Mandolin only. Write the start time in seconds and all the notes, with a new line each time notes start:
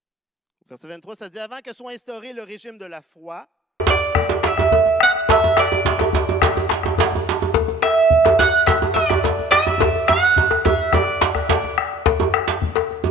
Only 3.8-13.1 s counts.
3.90 D5
4.47 E5
5.03 F#5
5.32 E5
5.59 D5
7.82 E5
8.39 F#5
8.66 E5
8.94 D5
9.51 E5
10.08 F#5
10.65 E5
10.94 D5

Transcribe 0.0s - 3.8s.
Verset 23, ça dit Avant que soit instauré le régime de la foi,